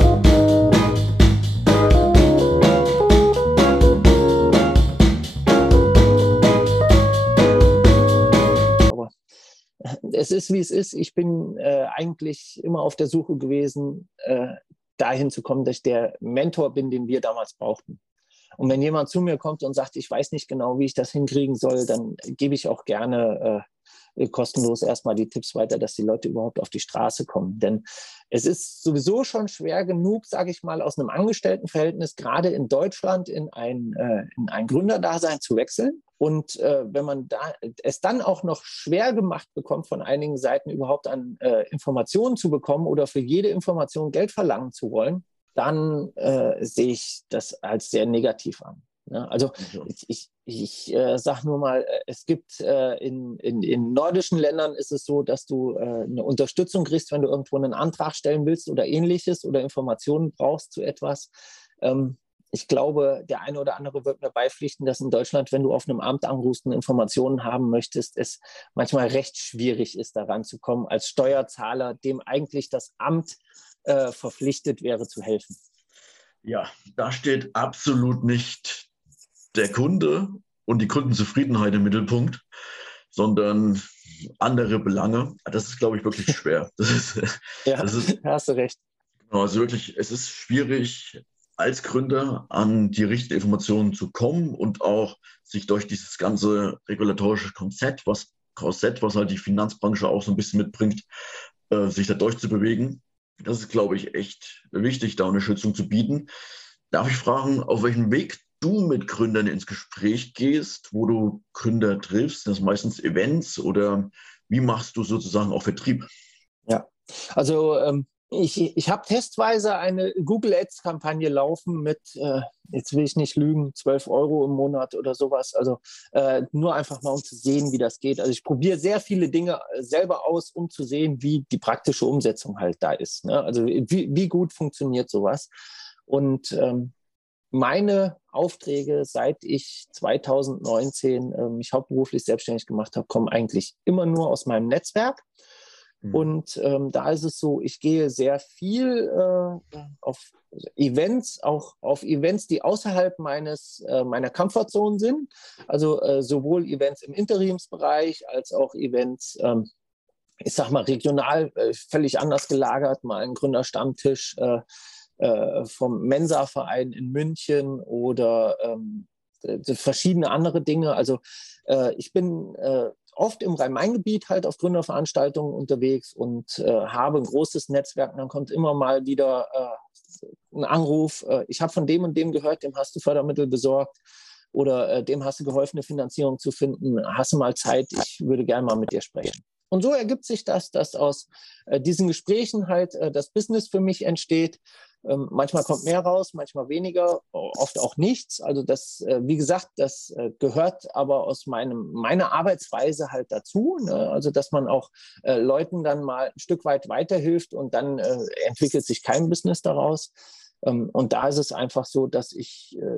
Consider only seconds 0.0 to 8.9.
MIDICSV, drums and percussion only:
0, 0, Header, 1, 2, 480
1, 0, Start_track
1, 0, Tempo, 475059
1, 252, Time_signature, 4, 2, 24, 8
1, 8995, End_track
2, 0, Start_track
2, 0, Title_t, "Drums"
2, 1, Note_on_c, 9, 42, 65
2, 10, Note_on_c, 9, 36, 88
2, 20, Note_on_c, 9, 54, 51
2, 102, Note_off_c, 9, 42, 0
2, 111, Note_off_c, 9, 36, 0
2, 121, Note_off_c, 9, 54, 0
2, 136, Note_on_c, 9, 63, 72
2, 237, Note_off_c, 9, 63, 0
2, 242, Note_on_c, 9, 42, 78
2, 249, Note_on_c, 9, 36, 95
2, 249, Note_on_c, 9, 38, 91
2, 260, Note_on_c, 9, 54, 90
2, 343, Note_off_c, 9, 42, 0
2, 350, Note_off_c, 9, 36, 0
2, 350, Note_off_c, 9, 38, 0
2, 361, Note_off_c, 9, 54, 0
2, 484, Note_on_c, 9, 54, 48
2, 486, Note_on_c, 9, 42, 59
2, 498, Note_on_c, 9, 62, 43
2, 585, Note_off_c, 9, 54, 0
2, 587, Note_off_c, 9, 42, 0
2, 599, Note_off_c, 9, 62, 0
2, 732, Note_on_c, 9, 42, 79
2, 736, Note_on_c, 9, 38, 109
2, 736, Note_on_c, 9, 54, 83
2, 744, Note_on_c, 9, 63, 55
2, 833, Note_off_c, 9, 42, 0
2, 837, Note_off_c, 9, 38, 0
2, 837, Note_off_c, 9, 54, 0
2, 845, Note_off_c, 9, 63, 0
2, 966, Note_on_c, 9, 42, 67
2, 976, Note_on_c, 9, 62, 31
2, 982, Note_on_c, 9, 54, 50
2, 1067, Note_off_c, 9, 42, 0
2, 1077, Note_off_c, 9, 62, 0
2, 1083, Note_off_c, 9, 54, 0
2, 1093, Note_on_c, 9, 64, 64
2, 1194, Note_off_c, 9, 64, 0
2, 1209, Note_on_c, 9, 54, 76
2, 1210, Note_on_c, 9, 38, 99
2, 1213, Note_on_c, 9, 36, 86
2, 1216, Note_on_c, 9, 42, 89
2, 1216, Note_on_c, 9, 64, 66
2, 1310, Note_off_c, 9, 54, 0
2, 1311, Note_off_c, 9, 38, 0
2, 1314, Note_off_c, 9, 36, 0
2, 1317, Note_off_c, 9, 42, 0
2, 1317, Note_off_c, 9, 64, 0
2, 1446, Note_on_c, 9, 42, 72
2, 1458, Note_on_c, 9, 54, 50
2, 1547, Note_off_c, 9, 42, 0
2, 1559, Note_off_c, 9, 54, 0
2, 1683, Note_on_c, 9, 42, 83
2, 1686, Note_on_c, 9, 54, 82
2, 1688, Note_on_c, 9, 38, 94
2, 1691, Note_on_c, 9, 63, 60
2, 1784, Note_off_c, 9, 42, 0
2, 1787, Note_off_c, 9, 54, 0
2, 1789, Note_off_c, 9, 38, 0
2, 1792, Note_off_c, 9, 63, 0
2, 1921, Note_on_c, 9, 42, 61
2, 1929, Note_on_c, 9, 36, 90
2, 1941, Note_on_c, 9, 54, 50
2, 2022, Note_off_c, 9, 42, 0
2, 2030, Note_off_c, 9, 36, 0
2, 2042, Note_off_c, 9, 54, 0
2, 2047, Note_on_c, 9, 63, 72
2, 2148, Note_off_c, 9, 63, 0
2, 2168, Note_on_c, 9, 36, 96
2, 2168, Note_on_c, 9, 62, 46
2, 2172, Note_on_c, 9, 42, 80
2, 2172, Note_on_c, 9, 54, 86
2, 2179, Note_on_c, 9, 38, 93
2, 2269, Note_off_c, 9, 36, 0
2, 2269, Note_off_c, 9, 62, 0
2, 2273, Note_off_c, 9, 42, 0
2, 2274, Note_off_c, 9, 54, 0
2, 2280, Note_off_c, 9, 38, 0
2, 2400, Note_on_c, 9, 54, 52
2, 2413, Note_on_c, 9, 42, 62
2, 2417, Note_on_c, 9, 62, 42
2, 2501, Note_off_c, 9, 54, 0
2, 2514, Note_off_c, 9, 42, 0
2, 2518, Note_off_c, 9, 62, 0
2, 2651, Note_on_c, 9, 54, 88
2, 2652, Note_on_c, 9, 42, 76
2, 2657, Note_on_c, 9, 38, 105
2, 2670, Note_on_c, 9, 63, 56
2, 2752, Note_off_c, 9, 54, 0
2, 2753, Note_off_c, 9, 42, 0
2, 2758, Note_off_c, 9, 38, 0
2, 2771, Note_off_c, 9, 63, 0
2, 2884, Note_on_c, 9, 42, 67
2, 2896, Note_on_c, 9, 38, 36
2, 2898, Note_on_c, 9, 54, 51
2, 2907, Note_on_c, 9, 62, 33
2, 2985, Note_off_c, 9, 42, 0
2, 2997, Note_off_c, 9, 38, 0
2, 2999, Note_off_c, 9, 54, 0
2, 3008, Note_off_c, 9, 62, 0
2, 3014, Note_on_c, 9, 64, 67
2, 3115, Note_off_c, 9, 64, 0
2, 3127, Note_on_c, 9, 54, 75
2, 3132, Note_on_c, 9, 38, 104
2, 3135, Note_on_c, 9, 36, 77
2, 3139, Note_on_c, 9, 42, 90
2, 3228, Note_off_c, 9, 54, 0
2, 3233, Note_off_c, 9, 38, 0
2, 3236, Note_off_c, 9, 36, 0
2, 3240, Note_off_c, 9, 42, 0
2, 3365, Note_on_c, 9, 54, 50
2, 3373, Note_on_c, 9, 42, 71
2, 3466, Note_off_c, 9, 54, 0
2, 3474, Note_off_c, 9, 42, 0
2, 3610, Note_on_c, 9, 42, 84
2, 3613, Note_on_c, 9, 54, 86
2, 3614, Note_on_c, 9, 63, 59
2, 3615, Note_on_c, 9, 38, 88
2, 3711, Note_off_c, 9, 42, 0
2, 3714, Note_off_c, 9, 54, 0
2, 3715, Note_off_c, 9, 63, 0
2, 3716, Note_off_c, 9, 38, 0
2, 3848, Note_on_c, 9, 42, 68
2, 3851, Note_on_c, 9, 36, 90
2, 3860, Note_on_c, 9, 54, 51
2, 3949, Note_off_c, 9, 42, 0
2, 3952, Note_off_c, 9, 36, 0
2, 3961, Note_off_c, 9, 54, 0
2, 3979, Note_on_c, 9, 63, 70
2, 4080, Note_off_c, 9, 63, 0
2, 4090, Note_on_c, 9, 36, 99
2, 4091, Note_on_c, 9, 42, 86
2, 4096, Note_on_c, 9, 62, 46
2, 4097, Note_on_c, 9, 38, 94
2, 4101, Note_on_c, 9, 54, 86
2, 4191, Note_off_c, 9, 36, 0
2, 4192, Note_off_c, 9, 42, 0
2, 4197, Note_off_c, 9, 62, 0
2, 4199, Note_off_c, 9, 38, 0
2, 4202, Note_off_c, 9, 54, 0
2, 4327, Note_on_c, 9, 54, 55
2, 4336, Note_on_c, 9, 42, 60
2, 4338, Note_on_c, 9, 62, 44
2, 4428, Note_off_c, 9, 54, 0
2, 4437, Note_off_c, 9, 42, 0
2, 4439, Note_off_c, 9, 62, 0
2, 4574, Note_on_c, 9, 42, 81
2, 4575, Note_on_c, 9, 54, 85
2, 4577, Note_on_c, 9, 63, 64
2, 4579, Note_on_c, 9, 38, 97
2, 4675, Note_off_c, 9, 42, 0
2, 4676, Note_off_c, 9, 54, 0
2, 4678, Note_off_c, 9, 63, 0
2, 4680, Note_off_c, 9, 38, 0
2, 4804, Note_on_c, 9, 42, 63
2, 4806, Note_on_c, 9, 36, 86
2, 4816, Note_on_c, 9, 54, 56
2, 4818, Note_on_c, 9, 62, 29
2, 4905, Note_off_c, 9, 42, 0
2, 4907, Note_off_c, 9, 36, 0
2, 4917, Note_off_c, 9, 54, 0
2, 4919, Note_off_c, 9, 62, 0
2, 4941, Note_on_c, 9, 64, 69
2, 5042, Note_off_c, 9, 64, 0
2, 5048, Note_on_c, 9, 54, 76
2, 5051, Note_on_c, 9, 38, 105
2, 5057, Note_on_c, 9, 36, 74
2, 5058, Note_on_c, 9, 42, 88
2, 5063, Note_on_c, 9, 64, 64
2, 5149, Note_off_c, 9, 54, 0
2, 5153, Note_off_c, 9, 38, 0
2, 5158, Note_off_c, 9, 36, 0
2, 5159, Note_off_c, 9, 42, 0
2, 5164, Note_off_c, 9, 64, 0
2, 5289, Note_on_c, 9, 54, 49
2, 5293, Note_on_c, 9, 42, 74
2, 5390, Note_off_c, 9, 54, 0
2, 5394, Note_off_c, 9, 42, 0
2, 5531, Note_on_c, 9, 42, 81
2, 5532, Note_on_c, 9, 54, 82
2, 5533, Note_on_c, 9, 63, 61
2, 5536, Note_on_c, 9, 38, 89
2, 5632, Note_off_c, 9, 42, 0
2, 5633, Note_off_c, 9, 54, 0
2, 5634, Note_off_c, 9, 63, 0
2, 5637, Note_off_c, 9, 38, 0
2, 5767, Note_on_c, 9, 42, 68
2, 5771, Note_on_c, 9, 36, 96
2, 5776, Note_on_c, 9, 54, 49
2, 5868, Note_off_c, 9, 42, 0
2, 5872, Note_off_c, 9, 36, 0
2, 5877, Note_off_c, 9, 54, 0
2, 5897, Note_on_c, 9, 63, 67
2, 5998, Note_off_c, 9, 63, 0
2, 6012, Note_on_c, 9, 36, 94
2, 6013, Note_on_c, 9, 54, 76
2, 6017, Note_on_c, 9, 42, 87
2, 6017, Note_on_c, 9, 62, 47
2, 6024, Note_on_c, 9, 38, 96
2, 6113, Note_off_c, 9, 36, 0
2, 6114, Note_off_c, 9, 54, 0
2, 6118, Note_off_c, 9, 42, 0
2, 6118, Note_off_c, 9, 62, 0
2, 6125, Note_off_c, 9, 38, 0
2, 6237, Note_on_c, 9, 54, 50
2, 6255, Note_on_c, 9, 42, 62
2, 6256, Note_on_c, 9, 62, 42
2, 6338, Note_off_c, 9, 54, 0
2, 6356, Note_off_c, 9, 42, 0
2, 6357, Note_off_c, 9, 62, 0
2, 6492, Note_on_c, 9, 54, 86
2, 6493, Note_on_c, 9, 42, 86
2, 6498, Note_on_c, 9, 38, 106
2, 6508, Note_on_c, 9, 63, 57
2, 6593, Note_off_c, 9, 54, 0
2, 6594, Note_off_c, 9, 42, 0
2, 6599, Note_off_c, 9, 38, 0
2, 6609, Note_off_c, 9, 63, 0
2, 6731, Note_on_c, 9, 54, 57
2, 6732, Note_on_c, 9, 42, 71
2, 6748, Note_on_c, 9, 62, 31
2, 6832, Note_off_c, 9, 54, 0
2, 6833, Note_off_c, 9, 42, 0
2, 6850, Note_off_c, 9, 62, 0
2, 6873, Note_on_c, 9, 64, 65
2, 6963, Note_on_c, 9, 54, 80
2, 6974, Note_off_c, 9, 64, 0
2, 6975, Note_on_c, 9, 38, 99
2, 6977, Note_on_c, 9, 36, 86
2, 6981, Note_on_c, 9, 42, 93
2, 7064, Note_off_c, 9, 54, 0
2, 7076, Note_off_c, 9, 38, 0
2, 7078, Note_off_c, 9, 36, 0
2, 7082, Note_off_c, 9, 42, 0
2, 7203, Note_on_c, 9, 54, 52
2, 7213, Note_on_c, 9, 42, 69
2, 7304, Note_off_c, 9, 54, 0
2, 7314, Note_off_c, 9, 42, 0
2, 7444, Note_on_c, 9, 54, 73
2, 7448, Note_on_c, 9, 42, 88
2, 7453, Note_on_c, 9, 38, 92
2, 7467, Note_on_c, 9, 63, 63
2, 7545, Note_off_c, 9, 54, 0
2, 7549, Note_off_c, 9, 42, 0
2, 7554, Note_off_c, 9, 38, 0
2, 7568, Note_off_c, 9, 63, 0
2, 7684, Note_on_c, 9, 42, 63
2, 7689, Note_on_c, 9, 36, 89
2, 7691, Note_on_c, 9, 54, 48
2, 7785, Note_off_c, 9, 42, 0
2, 7790, Note_off_c, 9, 36, 0
2, 7792, Note_off_c, 9, 54, 0
2, 7824, Note_on_c, 9, 63, 70
2, 7925, Note_off_c, 9, 63, 0
2, 7926, Note_on_c, 9, 42, 88
2, 7928, Note_on_c, 9, 36, 106
2, 7932, Note_on_c, 9, 38, 101
2, 7935, Note_on_c, 9, 54, 81
2, 7938, Note_on_c, 9, 62, 42
2, 8027, Note_off_c, 9, 42, 0
2, 8029, Note_off_c, 9, 36, 0
2, 8033, Note_off_c, 9, 38, 0
2, 8036, Note_off_c, 9, 54, 0
2, 8039, Note_off_c, 9, 62, 0
2, 8157, Note_on_c, 9, 54, 51
2, 8169, Note_on_c, 9, 42, 64
2, 8182, Note_on_c, 9, 62, 39
2, 8258, Note_off_c, 9, 54, 0
2, 8270, Note_off_c, 9, 42, 0
2, 8283, Note_off_c, 9, 62, 0
2, 8413, Note_on_c, 9, 42, 80
2, 8414, Note_on_c, 9, 54, 86
2, 8418, Note_on_c, 9, 38, 115
2, 8433, Note_on_c, 9, 63, 66
2, 8514, Note_off_c, 9, 42, 0
2, 8515, Note_off_c, 9, 54, 0
2, 8519, Note_off_c, 9, 38, 0
2, 8534, Note_off_c, 9, 63, 0
2, 8645, Note_on_c, 9, 42, 71
2, 8650, Note_on_c, 9, 54, 53
2, 8657, Note_on_c, 9, 38, 37
2, 8665, Note_on_c, 9, 62, 33
2, 8746, Note_off_c, 9, 42, 0
2, 8751, Note_off_c, 9, 54, 0
2, 8758, Note_off_c, 9, 38, 0
2, 8766, Note_off_c, 9, 62, 0
2, 8776, Note_on_c, 9, 64, 68
2, 8877, Note_off_c, 9, 64, 0
2, 8880, Note_on_c, 9, 54, 75
2, 8892, Note_on_c, 9, 38, 102
2, 8895, Note_on_c, 9, 36, 78
2, 8898, Note_on_c, 9, 42, 84
2, 8903, Note_on_c, 9, 64, 65
2, 8981, Note_off_c, 9, 54, 0
2, 8993, Note_off_c, 9, 38, 0
2, 8995, Note_off_c, 9, 36, 0
2, 8995, Note_off_c, 9, 42, 0
2, 8995, Note_off_c, 9, 64, 0
2, 8995, End_track
0, 0, End_of_file